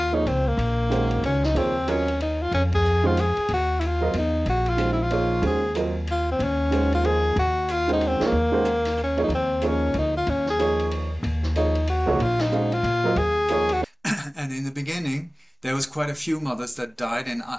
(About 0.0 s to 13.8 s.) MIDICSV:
0, 0, Header, 1, 6, 480
1, 0, Start_track
1, 0, Tempo, 322581
1, 873, Time_signature, 3, 2, 24, 8
1, 20600, End_track
2, 0, Start_track
2, 0, Title_t, "Tenor saxophone"
2, 0, Program_c, 0, 66
2, 0, Note_on_c, 0, 65, 93
2, 211, Note_on_c, 0, 63, 86
2, 233, Note_off_c, 0, 65, 0
2, 404, Note_on_c, 0, 60, 77
2, 427, Note_off_c, 0, 63, 0
2, 705, Note_on_c, 0, 58, 86
2, 727, Note_off_c, 0, 60, 0
2, 1844, Note_off_c, 0, 58, 0
2, 1868, Note_on_c, 0, 61, 82
2, 2155, Note_on_c, 0, 63, 87
2, 2178, Note_off_c, 0, 61, 0
2, 2336, Note_on_c, 0, 60, 90
2, 2359, Note_off_c, 0, 63, 0
2, 2824, Note_on_c, 0, 61, 87
2, 2847, Note_off_c, 0, 60, 0
2, 3292, Note_off_c, 0, 61, 0
2, 3305, Note_on_c, 0, 63, 68
2, 3608, Note_on_c, 0, 65, 75
2, 3631, Note_off_c, 0, 63, 0
2, 3776, Note_off_c, 0, 65, 0
2, 3783, Note_on_c, 0, 61, 83
2, 3911, Note_off_c, 0, 61, 0
2, 4086, Note_on_c, 0, 68, 83
2, 4561, Note_on_c, 0, 65, 74
2, 4584, Note_off_c, 0, 68, 0
2, 4764, Note_on_c, 0, 68, 81
2, 4786, Note_off_c, 0, 65, 0
2, 5223, Note_off_c, 0, 68, 0
2, 5260, Note_on_c, 0, 66, 88
2, 5651, Note_on_c, 0, 64, 55
2, 5673, Note_off_c, 0, 66, 0
2, 5745, Note_on_c, 0, 65, 82
2, 5767, Note_off_c, 0, 64, 0
2, 6194, Note_off_c, 0, 65, 0
2, 6218, Note_on_c, 0, 63, 76
2, 6639, Note_off_c, 0, 63, 0
2, 6686, Note_on_c, 0, 66, 86
2, 6979, Note_on_c, 0, 65, 80
2, 7001, Note_off_c, 0, 66, 0
2, 7311, Note_off_c, 0, 65, 0
2, 7329, Note_on_c, 0, 64, 62
2, 7472, Note_on_c, 0, 65, 80
2, 7494, Note_off_c, 0, 64, 0
2, 8110, Note_off_c, 0, 65, 0
2, 8132, Note_on_c, 0, 68, 77
2, 8557, Note_off_c, 0, 68, 0
2, 9096, Note_on_c, 0, 65, 78
2, 9348, Note_off_c, 0, 65, 0
2, 9399, Note_on_c, 0, 60, 79
2, 9570, Note_on_c, 0, 61, 94
2, 9593, Note_off_c, 0, 60, 0
2, 10324, Note_off_c, 0, 61, 0
2, 10336, Note_on_c, 0, 65, 88
2, 10501, Note_on_c, 0, 68, 85
2, 10523, Note_off_c, 0, 65, 0
2, 10973, Note_off_c, 0, 68, 0
2, 10999, Note_on_c, 0, 66, 94
2, 11486, Note_on_c, 0, 65, 90
2, 11508, Note_off_c, 0, 66, 0
2, 11762, Note_off_c, 0, 65, 0
2, 11792, Note_on_c, 0, 63, 90
2, 12012, Note_on_c, 0, 60, 79
2, 12034, Note_off_c, 0, 63, 0
2, 12296, Note_on_c, 0, 58, 88
2, 12318, Note_off_c, 0, 60, 0
2, 13402, Note_off_c, 0, 58, 0
2, 13446, Note_on_c, 0, 61, 75
2, 13684, Note_off_c, 0, 61, 0
2, 13743, Note_on_c, 0, 63, 77
2, 13876, Note_off_c, 0, 63, 0
2, 13911, Note_on_c, 0, 60, 85
2, 14392, Note_on_c, 0, 61, 75
2, 14414, Note_off_c, 0, 60, 0
2, 14838, Note_off_c, 0, 61, 0
2, 14858, Note_on_c, 0, 63, 76
2, 15108, Note_off_c, 0, 63, 0
2, 15133, Note_on_c, 0, 65, 77
2, 15319, Note_on_c, 0, 61, 80
2, 15342, Note_off_c, 0, 65, 0
2, 15598, Note_off_c, 0, 61, 0
2, 15625, Note_on_c, 0, 68, 79
2, 16221, Note_off_c, 0, 68, 0
2, 17215, Note_on_c, 0, 63, 80
2, 17655, Note_off_c, 0, 63, 0
2, 17700, Note_on_c, 0, 66, 78
2, 18194, Note_on_c, 0, 65, 89
2, 18216, Note_off_c, 0, 66, 0
2, 18473, Note_on_c, 0, 63, 80
2, 18496, Note_off_c, 0, 65, 0
2, 18959, Note_on_c, 0, 65, 89
2, 18982, Note_off_c, 0, 63, 0
2, 19610, Note_on_c, 0, 68, 104
2, 19633, Note_off_c, 0, 65, 0
2, 20424, Note_on_c, 0, 66, 93
2, 20446, Note_off_c, 0, 68, 0
2, 20572, Note_off_c, 0, 66, 0
2, 20600, End_track
3, 0, Start_track
3, 0, Title_t, "Grand piano"
3, 0, Program_c, 1, 0
3, 185, Note_on_c, 1, 53, 56
3, 192, Note_on_c, 1, 58, 58
3, 199, Note_on_c, 1, 63, 55
3, 210, Note_on_c, 1, 73, 62
3, 211, Note_on_c, 1, 68, 48
3, 363, Note_off_c, 1, 53, 0
3, 366, Note_off_c, 1, 58, 0
3, 369, Note_off_c, 1, 63, 0
3, 375, Note_off_c, 1, 73, 0
3, 376, Note_off_c, 1, 68, 0
3, 1335, Note_on_c, 1, 51, 57
3, 1346, Note_on_c, 1, 56, 50
3, 1349, Note_on_c, 1, 61, 53
3, 1365, Note_on_c, 1, 66, 55
3, 1367, Note_on_c, 1, 72, 68
3, 2064, Note_off_c, 1, 51, 0
3, 2069, Note_off_c, 1, 56, 0
3, 2071, Note_off_c, 1, 61, 0
3, 2079, Note_off_c, 1, 66, 0
3, 2079, Note_off_c, 1, 72, 0
3, 2309, Note_on_c, 1, 53, 53
3, 2310, Note_on_c, 1, 58, 46
3, 2312, Note_on_c, 1, 63, 46
3, 2320, Note_on_c, 1, 68, 50
3, 2334, Note_on_c, 1, 73, 57
3, 2580, Note_off_c, 1, 53, 0
3, 2581, Note_off_c, 1, 58, 0
3, 2582, Note_off_c, 1, 63, 0
3, 2586, Note_off_c, 1, 68, 0
3, 2593, Note_off_c, 1, 73, 0
3, 2782, Note_on_c, 1, 54, 56
3, 2796, Note_on_c, 1, 60, 51
3, 2801, Note_on_c, 1, 65, 54
3, 2806, Note_on_c, 1, 70, 49
3, 2810, Note_on_c, 1, 75, 60
3, 3058, Note_off_c, 1, 54, 0
3, 3064, Note_off_c, 1, 60, 0
3, 3067, Note_off_c, 1, 65, 0
3, 3069, Note_off_c, 1, 70, 0
3, 3072, Note_off_c, 1, 75, 0
3, 4515, Note_on_c, 1, 51, 70
3, 4521, Note_on_c, 1, 56, 64
3, 4522, Note_on_c, 1, 61, 60
3, 4533, Note_on_c, 1, 66, 63
3, 4538, Note_on_c, 1, 72, 76
3, 4692, Note_off_c, 1, 51, 0
3, 4694, Note_off_c, 1, 56, 0
3, 4695, Note_off_c, 1, 61, 0
3, 4701, Note_off_c, 1, 66, 0
3, 4703, Note_off_c, 1, 72, 0
3, 5962, Note_on_c, 1, 60, 51
3, 5963, Note_on_c, 1, 54, 59
3, 5970, Note_on_c, 1, 65, 55
3, 5982, Note_on_c, 1, 70, 53
3, 5987, Note_on_c, 1, 75, 70
3, 6135, Note_off_c, 1, 60, 0
3, 6136, Note_off_c, 1, 54, 0
3, 6139, Note_off_c, 1, 65, 0
3, 6146, Note_off_c, 1, 70, 0
3, 6148, Note_off_c, 1, 75, 0
3, 7097, Note_on_c, 1, 51, 52
3, 7106, Note_on_c, 1, 56, 49
3, 7109, Note_on_c, 1, 61, 45
3, 7117, Note_on_c, 1, 66, 44
3, 7123, Note_on_c, 1, 72, 55
3, 7377, Note_off_c, 1, 51, 0
3, 7382, Note_off_c, 1, 56, 0
3, 7383, Note_off_c, 1, 61, 0
3, 7387, Note_off_c, 1, 66, 0
3, 7390, Note_off_c, 1, 72, 0
3, 7598, Note_on_c, 1, 53, 63
3, 7601, Note_on_c, 1, 58, 48
3, 7613, Note_on_c, 1, 63, 49
3, 7616, Note_on_c, 1, 68, 53
3, 7620, Note_on_c, 1, 73, 62
3, 8068, Note_on_c, 1, 51, 53
3, 8076, Note_on_c, 1, 56, 55
3, 8081, Note_off_c, 1, 53, 0
3, 8083, Note_off_c, 1, 58, 0
3, 8083, Note_on_c, 1, 61, 59
3, 8088, Note_off_c, 1, 63, 0
3, 8090, Note_off_c, 1, 68, 0
3, 8092, Note_off_c, 1, 73, 0
3, 8094, Note_on_c, 1, 66, 49
3, 8103, Note_on_c, 1, 72, 65
3, 8343, Note_off_c, 1, 51, 0
3, 8347, Note_off_c, 1, 56, 0
3, 8350, Note_off_c, 1, 61, 0
3, 8356, Note_off_c, 1, 66, 0
3, 8360, Note_off_c, 1, 72, 0
3, 8557, Note_on_c, 1, 54, 64
3, 8562, Note_on_c, 1, 60, 54
3, 8566, Note_on_c, 1, 65, 54
3, 8575, Note_on_c, 1, 70, 47
3, 8577, Note_on_c, 1, 75, 65
3, 8828, Note_off_c, 1, 54, 0
3, 8830, Note_off_c, 1, 60, 0
3, 8832, Note_off_c, 1, 65, 0
3, 8836, Note_off_c, 1, 70, 0
3, 8837, Note_off_c, 1, 75, 0
3, 9984, Note_on_c, 1, 51, 56
3, 9997, Note_on_c, 1, 56, 53
3, 9997, Note_on_c, 1, 61, 45
3, 10010, Note_on_c, 1, 66, 48
3, 10013, Note_on_c, 1, 72, 59
3, 10457, Note_off_c, 1, 51, 0
3, 10463, Note_off_c, 1, 56, 0
3, 10463, Note_off_c, 1, 61, 0
3, 10464, Note_off_c, 1, 72, 0
3, 10467, Note_on_c, 1, 53, 52
3, 10469, Note_off_c, 1, 66, 0
3, 10469, Note_on_c, 1, 58, 47
3, 10481, Note_on_c, 1, 63, 46
3, 10486, Note_on_c, 1, 68, 42
3, 10487, Note_on_c, 1, 72, 60
3, 10956, Note_off_c, 1, 53, 0
3, 10957, Note_off_c, 1, 58, 0
3, 10963, Note_off_c, 1, 63, 0
3, 10966, Note_off_c, 1, 68, 0
3, 10966, Note_off_c, 1, 72, 0
3, 11721, Note_on_c, 1, 51, 69
3, 11730, Note_on_c, 1, 56, 56
3, 11738, Note_on_c, 1, 61, 56
3, 11743, Note_on_c, 1, 66, 57
3, 11747, Note_on_c, 1, 72, 70
3, 12182, Note_off_c, 1, 51, 0
3, 12187, Note_off_c, 1, 56, 0
3, 12190, Note_off_c, 1, 61, 0
3, 12193, Note_off_c, 1, 66, 0
3, 12195, Note_off_c, 1, 72, 0
3, 12202, Note_on_c, 1, 53, 64
3, 12207, Note_on_c, 1, 58, 61
3, 12211, Note_on_c, 1, 63, 60
3, 12212, Note_on_c, 1, 68, 61
3, 12227, Note_on_c, 1, 73, 66
3, 12377, Note_off_c, 1, 53, 0
3, 12380, Note_off_c, 1, 58, 0
3, 12381, Note_off_c, 1, 63, 0
3, 12382, Note_off_c, 1, 68, 0
3, 12390, Note_off_c, 1, 73, 0
3, 12673, Note_on_c, 1, 51, 71
3, 12675, Note_on_c, 1, 56, 71
3, 12685, Note_on_c, 1, 61, 61
3, 12691, Note_on_c, 1, 66, 68
3, 12694, Note_on_c, 1, 72, 81
3, 12853, Note_off_c, 1, 51, 0
3, 12854, Note_off_c, 1, 56, 0
3, 12859, Note_off_c, 1, 61, 0
3, 12862, Note_off_c, 1, 66, 0
3, 12863, Note_off_c, 1, 72, 0
3, 13645, Note_on_c, 1, 58, 60
3, 13649, Note_on_c, 1, 53, 61
3, 13652, Note_on_c, 1, 63, 55
3, 13661, Note_on_c, 1, 68, 54
3, 13664, Note_on_c, 1, 73, 68
3, 13818, Note_off_c, 1, 58, 0
3, 13820, Note_off_c, 1, 53, 0
3, 13822, Note_off_c, 1, 63, 0
3, 13827, Note_off_c, 1, 68, 0
3, 13828, Note_off_c, 1, 73, 0
3, 14314, Note_on_c, 1, 53, 52
3, 14318, Note_on_c, 1, 58, 50
3, 14326, Note_on_c, 1, 63, 51
3, 14330, Note_on_c, 1, 68, 51
3, 14334, Note_on_c, 1, 73, 60
3, 15036, Note_off_c, 1, 53, 0
3, 15038, Note_off_c, 1, 58, 0
3, 15042, Note_off_c, 1, 63, 0
3, 15044, Note_off_c, 1, 68, 0
3, 15046, Note_off_c, 1, 73, 0
3, 15752, Note_on_c, 1, 53, 59
3, 15763, Note_on_c, 1, 58, 56
3, 15770, Note_on_c, 1, 63, 59
3, 15776, Note_on_c, 1, 68, 52
3, 15785, Note_on_c, 1, 73, 75
3, 16474, Note_off_c, 1, 53, 0
3, 16480, Note_off_c, 1, 58, 0
3, 16483, Note_off_c, 1, 63, 0
3, 16486, Note_off_c, 1, 68, 0
3, 16490, Note_off_c, 1, 73, 0
3, 17203, Note_on_c, 1, 53, 60
3, 17210, Note_on_c, 1, 58, 45
3, 17214, Note_on_c, 1, 63, 45
3, 17226, Note_on_c, 1, 68, 46
3, 17229, Note_on_c, 1, 73, 62
3, 17469, Note_off_c, 1, 53, 0
3, 17473, Note_off_c, 1, 58, 0
3, 17474, Note_off_c, 1, 63, 0
3, 17480, Note_off_c, 1, 68, 0
3, 17482, Note_off_c, 1, 73, 0
3, 17950, Note_on_c, 1, 53, 68
3, 17962, Note_on_c, 1, 58, 67
3, 17966, Note_on_c, 1, 63, 60
3, 17972, Note_on_c, 1, 68, 69
3, 17982, Note_on_c, 1, 73, 82
3, 18128, Note_off_c, 1, 53, 0
3, 18134, Note_off_c, 1, 58, 0
3, 18136, Note_off_c, 1, 63, 0
3, 18139, Note_off_c, 1, 68, 0
3, 18144, Note_off_c, 1, 73, 0
3, 18630, Note_on_c, 1, 56, 57
3, 18633, Note_on_c, 1, 61, 49
3, 18639, Note_on_c, 1, 66, 47
3, 18641, Note_on_c, 1, 72, 47
3, 18654, Note_on_c, 1, 77, 60
3, 18901, Note_off_c, 1, 56, 0
3, 18903, Note_off_c, 1, 61, 0
3, 18906, Note_off_c, 1, 66, 0
3, 18907, Note_off_c, 1, 72, 0
3, 18913, Note_off_c, 1, 77, 0
3, 19398, Note_on_c, 1, 54, 74
3, 19406, Note_on_c, 1, 60, 57
3, 19411, Note_on_c, 1, 65, 62
3, 19423, Note_on_c, 1, 70, 67
3, 19424, Note_on_c, 1, 75, 67
3, 19571, Note_off_c, 1, 54, 0
3, 19575, Note_off_c, 1, 60, 0
3, 19577, Note_off_c, 1, 65, 0
3, 19584, Note_off_c, 1, 70, 0
3, 19584, Note_off_c, 1, 75, 0
3, 20081, Note_on_c, 1, 53, 58
3, 20088, Note_on_c, 1, 58, 58
3, 20092, Note_on_c, 1, 63, 54
3, 20106, Note_on_c, 1, 68, 62
3, 20114, Note_on_c, 1, 73, 70
3, 20345, Note_off_c, 1, 53, 0
3, 20349, Note_off_c, 1, 58, 0
3, 20350, Note_off_c, 1, 63, 0
3, 20357, Note_off_c, 1, 68, 0
3, 20361, Note_off_c, 1, 73, 0
3, 20600, End_track
4, 0, Start_track
4, 0, Title_t, "Upright bass"
4, 0, Program_c, 2, 32
4, 0, Note_on_c, 2, 39, 82
4, 328, Note_off_c, 2, 39, 0
4, 384, Note_on_c, 2, 37, 67
4, 836, Note_off_c, 2, 37, 0
4, 853, Note_on_c, 2, 34, 86
4, 1766, Note_off_c, 2, 34, 0
4, 1827, Note_on_c, 2, 37, 76
4, 2279, Note_off_c, 2, 37, 0
4, 2300, Note_on_c, 2, 39, 76
4, 3692, Note_off_c, 2, 39, 0
4, 3742, Note_on_c, 2, 41, 77
4, 4950, Note_off_c, 2, 41, 0
4, 5189, Note_on_c, 2, 39, 72
4, 6097, Note_off_c, 2, 39, 0
4, 6158, Note_on_c, 2, 40, 68
4, 6607, Note_off_c, 2, 40, 0
4, 6636, Note_on_c, 2, 34, 79
4, 8021, Note_off_c, 2, 34, 0
4, 8065, Note_on_c, 2, 39, 81
4, 9456, Note_off_c, 2, 39, 0
4, 9512, Note_on_c, 2, 39, 87
4, 10899, Note_off_c, 2, 39, 0
4, 10952, Note_on_c, 2, 39, 85
4, 12156, Note_off_c, 2, 39, 0
4, 12374, Note_on_c, 2, 39, 79
4, 13770, Note_off_c, 2, 39, 0
4, 13815, Note_on_c, 2, 39, 84
4, 14730, Note_off_c, 2, 39, 0
4, 14790, Note_on_c, 2, 38, 70
4, 15243, Note_off_c, 2, 38, 0
4, 15280, Note_on_c, 2, 39, 78
4, 16661, Note_off_c, 2, 39, 0
4, 16705, Note_on_c, 2, 39, 78
4, 17909, Note_off_c, 2, 39, 0
4, 17961, Note_on_c, 2, 37, 65
4, 18130, Note_off_c, 2, 37, 0
4, 18139, Note_on_c, 2, 34, 81
4, 19048, Note_off_c, 2, 34, 0
4, 19093, Note_on_c, 2, 46, 73
4, 19550, Note_off_c, 2, 46, 0
4, 19581, Note_on_c, 2, 39, 80
4, 20600, Note_off_c, 2, 39, 0
4, 20600, End_track
5, 0, Start_track
5, 0, Title_t, "Muted upright bass strokes"
5, 5023, Note_on_c, 9, 29, 36
5, 5172, Note_off_c, 9, 29, 0
5, 12208, Note_on_c, 9, 29, 37
5, 12356, Note_off_c, 9, 29, 0
5, 20600, End_track
6, 0, Start_track
6, 0, Title_t, "Drums"
6, 395, Note_on_c, 9, 51, 58
6, 543, Note_off_c, 9, 51, 0
6, 871, Note_on_c, 9, 51, 55
6, 1020, Note_off_c, 9, 51, 0
6, 1361, Note_on_c, 9, 44, 53
6, 1361, Note_on_c, 9, 51, 53
6, 1510, Note_off_c, 9, 44, 0
6, 1510, Note_off_c, 9, 51, 0
6, 1645, Note_on_c, 9, 51, 41
6, 1794, Note_off_c, 9, 51, 0
6, 1837, Note_on_c, 9, 51, 53
6, 1986, Note_off_c, 9, 51, 0
6, 2134, Note_on_c, 9, 38, 47
6, 2283, Note_off_c, 9, 38, 0
6, 2320, Note_on_c, 9, 51, 60
6, 2469, Note_off_c, 9, 51, 0
6, 2791, Note_on_c, 9, 44, 45
6, 2791, Note_on_c, 9, 51, 60
6, 2940, Note_off_c, 9, 44, 0
6, 2940, Note_off_c, 9, 51, 0
6, 3096, Note_on_c, 9, 51, 40
6, 3245, Note_off_c, 9, 51, 0
6, 3279, Note_on_c, 9, 51, 54
6, 3428, Note_off_c, 9, 51, 0
6, 3752, Note_on_c, 9, 51, 48
6, 3901, Note_off_c, 9, 51, 0
6, 4053, Note_on_c, 9, 51, 72
6, 4055, Note_on_c, 9, 36, 79
6, 4201, Note_off_c, 9, 51, 0
6, 4203, Note_off_c, 9, 36, 0
6, 4239, Note_on_c, 9, 44, 39
6, 4388, Note_off_c, 9, 44, 0
6, 4718, Note_on_c, 9, 44, 54
6, 4718, Note_on_c, 9, 51, 58
6, 4867, Note_off_c, 9, 44, 0
6, 4867, Note_off_c, 9, 51, 0
6, 5009, Note_on_c, 9, 51, 40
6, 5158, Note_off_c, 9, 51, 0
6, 5185, Note_on_c, 9, 51, 56
6, 5334, Note_off_c, 9, 51, 0
6, 5665, Note_on_c, 9, 44, 46
6, 5665, Note_on_c, 9, 51, 61
6, 5813, Note_off_c, 9, 44, 0
6, 5813, Note_off_c, 9, 51, 0
6, 6150, Note_on_c, 9, 51, 64
6, 6299, Note_off_c, 9, 51, 0
6, 6631, Note_on_c, 9, 51, 54
6, 6780, Note_off_c, 9, 51, 0
6, 6930, Note_on_c, 9, 51, 42
6, 7079, Note_off_c, 9, 51, 0
6, 7112, Note_on_c, 9, 44, 52
6, 7112, Note_on_c, 9, 51, 57
6, 7260, Note_off_c, 9, 44, 0
6, 7260, Note_off_c, 9, 51, 0
6, 7593, Note_on_c, 9, 51, 52
6, 7742, Note_off_c, 9, 51, 0
6, 8071, Note_on_c, 9, 51, 59
6, 8220, Note_off_c, 9, 51, 0
6, 8554, Note_on_c, 9, 44, 56
6, 8554, Note_on_c, 9, 51, 57
6, 8703, Note_off_c, 9, 44, 0
6, 8703, Note_off_c, 9, 51, 0
6, 9037, Note_on_c, 9, 51, 51
6, 9186, Note_off_c, 9, 51, 0
6, 9523, Note_on_c, 9, 51, 58
6, 9672, Note_off_c, 9, 51, 0
6, 9999, Note_on_c, 9, 44, 53
6, 9999, Note_on_c, 9, 51, 54
6, 10148, Note_off_c, 9, 44, 0
6, 10148, Note_off_c, 9, 51, 0
6, 10303, Note_on_c, 9, 51, 40
6, 10452, Note_off_c, 9, 51, 0
6, 10482, Note_on_c, 9, 51, 50
6, 10631, Note_off_c, 9, 51, 0
6, 10957, Note_on_c, 9, 51, 52
6, 11106, Note_off_c, 9, 51, 0
6, 11434, Note_on_c, 9, 44, 48
6, 11434, Note_on_c, 9, 51, 59
6, 11582, Note_off_c, 9, 44, 0
6, 11582, Note_off_c, 9, 51, 0
6, 11739, Note_on_c, 9, 51, 40
6, 11887, Note_off_c, 9, 51, 0
6, 11916, Note_on_c, 9, 51, 52
6, 12065, Note_off_c, 9, 51, 0
6, 12215, Note_on_c, 9, 38, 72
6, 12215, Note_on_c, 9, 51, 56
6, 12364, Note_off_c, 9, 38, 0
6, 12364, Note_off_c, 9, 51, 0
6, 12869, Note_on_c, 9, 44, 49
6, 12869, Note_on_c, 9, 51, 55
6, 13018, Note_off_c, 9, 44, 0
6, 13018, Note_off_c, 9, 51, 0
6, 13170, Note_on_c, 9, 38, 30
6, 13170, Note_on_c, 9, 51, 59
6, 13319, Note_off_c, 9, 38, 0
6, 13319, Note_off_c, 9, 51, 0
6, 13348, Note_on_c, 9, 44, 57
6, 13497, Note_off_c, 9, 44, 0
6, 13650, Note_on_c, 9, 51, 36
6, 13799, Note_off_c, 9, 51, 0
6, 13835, Note_on_c, 9, 51, 52
6, 13984, Note_off_c, 9, 51, 0
6, 14305, Note_on_c, 9, 44, 44
6, 14305, Note_on_c, 9, 51, 51
6, 14454, Note_off_c, 9, 44, 0
6, 14454, Note_off_c, 9, 51, 0
6, 14787, Note_on_c, 9, 51, 50
6, 14936, Note_off_c, 9, 51, 0
6, 15275, Note_on_c, 9, 51, 52
6, 15424, Note_off_c, 9, 51, 0
6, 15569, Note_on_c, 9, 38, 36
6, 15718, Note_off_c, 9, 38, 0
6, 15762, Note_on_c, 9, 44, 44
6, 15762, Note_on_c, 9, 51, 59
6, 15911, Note_off_c, 9, 44, 0
6, 15911, Note_off_c, 9, 51, 0
6, 16060, Note_on_c, 9, 51, 42
6, 16209, Note_off_c, 9, 51, 0
6, 16237, Note_on_c, 9, 51, 59
6, 16386, Note_off_c, 9, 51, 0
6, 16719, Note_on_c, 9, 51, 60
6, 16868, Note_off_c, 9, 51, 0
6, 17008, Note_on_c, 9, 38, 35
6, 17157, Note_off_c, 9, 38, 0
6, 17194, Note_on_c, 9, 44, 44
6, 17194, Note_on_c, 9, 51, 58
6, 17343, Note_off_c, 9, 44, 0
6, 17343, Note_off_c, 9, 51, 0
6, 17488, Note_on_c, 9, 51, 44
6, 17637, Note_off_c, 9, 51, 0
6, 17670, Note_on_c, 9, 51, 62
6, 17818, Note_off_c, 9, 51, 0
6, 18156, Note_on_c, 9, 51, 55
6, 18305, Note_off_c, 9, 51, 0
6, 18444, Note_on_c, 9, 38, 71
6, 18444, Note_on_c, 9, 51, 61
6, 18593, Note_off_c, 9, 38, 0
6, 18593, Note_off_c, 9, 51, 0
6, 18628, Note_on_c, 9, 44, 44
6, 18776, Note_off_c, 9, 44, 0
6, 18927, Note_on_c, 9, 51, 39
6, 19076, Note_off_c, 9, 51, 0
6, 19107, Note_on_c, 9, 51, 56
6, 19256, Note_off_c, 9, 51, 0
6, 19584, Note_on_c, 9, 51, 50
6, 19732, Note_off_c, 9, 51, 0
6, 20063, Note_on_c, 9, 44, 51
6, 20063, Note_on_c, 9, 51, 57
6, 20212, Note_off_c, 9, 44, 0
6, 20212, Note_off_c, 9, 51, 0
6, 20368, Note_on_c, 9, 51, 68
6, 20517, Note_off_c, 9, 51, 0
6, 20600, End_track
0, 0, End_of_file